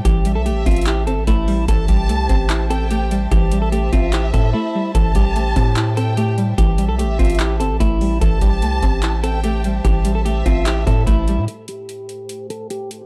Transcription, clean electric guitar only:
X:1
M:4/4
L:1/16
Q:1/4=147
K:Am
V:1 name="Clean electric guitar"
G3 A G2 F2 G2 A2 E4 | A2 G8 A2 G2 z2 | G3 A G2 F2 G2 A2 E4 | A2 G8 A2 G2 z2 |
G3 A G2 F2 G2 A2 E4 | A2 G8 A2 G2 z2 | G3 A G2 F2 G2 A2 E4 | A2 G8 A2 G2 z2 |]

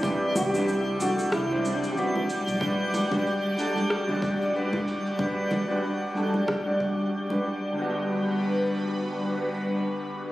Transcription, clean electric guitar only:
X:1
M:4/4
L:1/16
Q:"Swing 16ths" 1/4=93
K:G
V:1 name="Clean electric guitar"
[E,CDB]3 [E,CDB] z2 [E,CDA] z2 [E,CDc]3 [E,CDB] z3 | [G,DFB]3 [G,DFB] z2 [G,DFA] z2 [G,DFd]3 [G,DFB] z3 | [G,DFB]3 [G,DFB] z2 [G,DFA] z2 [G,DFd]3 z [G,DFB] z2 | [D,G,B,F]16 |]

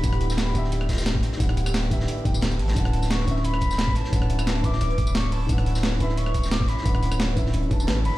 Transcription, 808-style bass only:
X:1
M:4/4
L:1/8
Q:1/4=176
K:D
V:1 name="808-style bass" clef=bass
D,,,3 D,,,4 z | D,,,3 D,,, z D,,,2 A,,, | D,,,3 D,,,4 z | D,,,3 D,,, D,,,4 |
D,,,3 D,,,4 z | D,,,3 D,,, D,,,2 A,,, F,,, |]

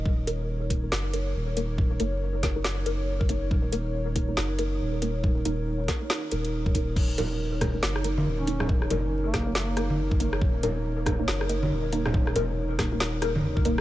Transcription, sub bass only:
X:1
M:4/4
L:1/8
Q:"Swing 16ths" 1/4=139
K:Ebm
V:1 name="Sub bass" clef=bass
E,,,4 G,,,2 E,,,2- | E,,, G,,,6 G,,, | E,,,4 G,,,2 E,,,2- | E,,, E,,,2 z2 E,,,3 |
E,,,4 G,,,2 E,,,2- | E,,, G,,,6 G,,, | E,,,4 G,,,2 E,,,2- | E,,, _F,,,2 E,,,4 E,,, |]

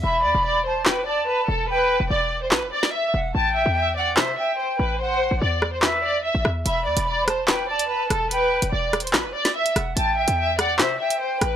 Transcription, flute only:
X:1
M:4/4
L:1/8
Q:1/4=145
K:Em
V:1 name="Flute"
b3 a g a3 | g2 z4 z f | g3 f e g3 | f2 z2 e2 z2 |
b3 a g a3 | g2 z4 z f | g3 f e g3 |]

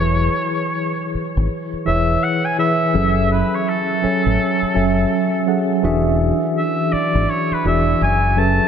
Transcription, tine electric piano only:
X:1
M:4/4
L:1/16
Q:"Swing 16ths" 1/4=83
K:F#m
V:1 name="Tine electric piano"
[E,EGBc]4 z6 [E,EGBc]3 z [E,EGBe]2 | [F,CGAe]4 z2 [F,CAcg]3 z [F,CAeg]3 z [F,CGAf]2 | [E,DFGe]6 z4 [E,DFGd]2 z2 [F,CGABe]2 |]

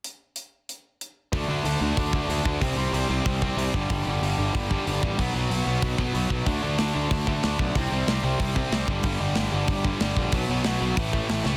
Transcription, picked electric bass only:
X:1
M:4/4
L:1/8
Q:1/4=187
K:D
V:1 name="Picked electric bass" clef=bass
z8 | D,, D,, D,, D,, D,,2 D,, D,, | =C,, C,, C,, C,, C,,2 C,, G,,, | G,,, G,,, G,,, G,,, G,,,2 G,,, A,,, |
B,,, B,,, B,,, B,,, B,,,2 B,,, B,,, | D,, D,, D,, D,, D,,2 D,, B,,, | =C,, C,, C,, C,, C,,2 C,, G,,, | G,,, G,,, G,,, G,,, G,,,2 G,,, _B,,, |
B,,, B,,, B,,, B,,, A,,,2 A,,, C,, |]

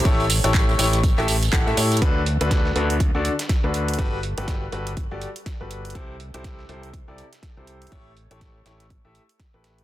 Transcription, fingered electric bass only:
X:1
M:4/4
L:1/16
Q:"Swing 16ths" 1/4=122
K:Amix
V:1 name="Fingered electric bass" clef=bass
A,,,3 A,,,3 A,,,3 A,,,3 z A,, A,,2 | D,,3 D,,3 D,,3 D,, z3 D,,3 | G,,,3 G,,,3 G,,,3 G,,, z3 G,,,3 | z3 =C,,3 C,,3 C,, z3 C,,3 |
z3 A,,,3 A,,,3 A,,, z3 A,,,3 |]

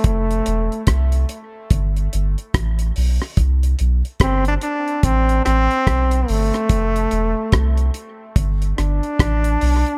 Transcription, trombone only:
X:1
M:4/4
L:1/16
Q:"Swing 16ths" 1/4=72
K:Flyd
V:1 name="Trombone"
A,4 z12 | z4 C D D2 C2 C4 A,2- | A,6 z4 D6 |]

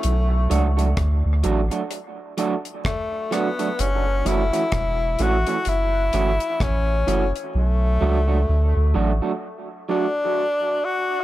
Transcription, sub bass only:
X:1
M:4/4
L:1/16
Q:"Swing 16ths" 1/4=64
K:Bm
V:1 name="Sub bass" clef=bass
B,,,2 C,,2 D,, D,, A,,, z8 z | F,,,2 F,,, z E,,,2 A,,, z F,,,2 G,,, z A,,,2 F,,, z | B,,,2 C,,2 D,, D,, A,,, z8 z |]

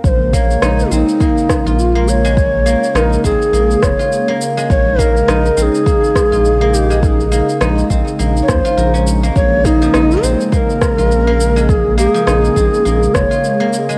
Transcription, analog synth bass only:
X:1
M:4/4
L:1/16
Q:"Swing 16ths" 1/4=103
K:Bbm
V:1 name="Analog synth bass" clef=bass
B,,,4 B,,, z B,,, z4 B,,,4- B,,,- | B,,,3 z B,,, z B,,, z B,,, z F,,, z4 z | B,,,4 B,,, z B,,, z4 B,,,4- B,,,- | B,,,3 z B,,, z B,,, z B,,, z E,, z B,,,4 |
B,,,4 B,,, z B,,, z4 B,,,4- B,,,- | B,,,3 z B,,, z B,,, z B,,, z F,,, z4 z |]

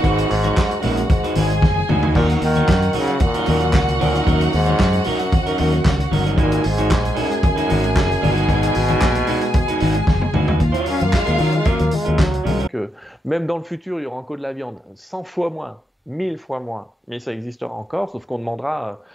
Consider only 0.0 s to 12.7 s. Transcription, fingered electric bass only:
X:1
M:4/4
L:1/16
Q:1/4=114
K:Ebm
V:1 name="Fingered electric bass" clef=bass
A,,,2 A,,,2 z2 B,,,2 z2 A,,,2 G,,,2 =D,,2 | E,,2 E,,2 G,,2 z4 E,,2 D,,2 =D,,2 | E,,2 E,,2 G,,2 z4 E,,2 D,,2 =G,,,2 | A,,,2 A,,,2 B,,,2 z4 A,,,2 G,,,2 =G,,,2 |
A,,,2 A,,,2 B,,,2 z4 A,,,2 G,,,2 =D,,2 | E,, z2 G,, z E,, E,2 z E,, z E,, D,,2 =C,,2 |]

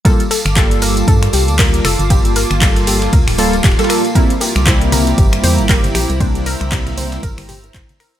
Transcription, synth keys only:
X:1
M:4/4
L:1/16
Q:"Swing 16ths" 1/4=117
K:Gdor
V:1 name="Synth keys"
[G,B,FA] z3 [G,B,FA]8 [G,B,FB]2 z2 | [G,B,FG]2 z2 [G,B,FA]6 [G,B,FA] z2 [G,B,FA]2 z | [G,B,CE] z3 [G,B,CE]8 [G,B,CG]2 z2 | [G,B,CD]2 z2 [G,B,CE]6 z6 |]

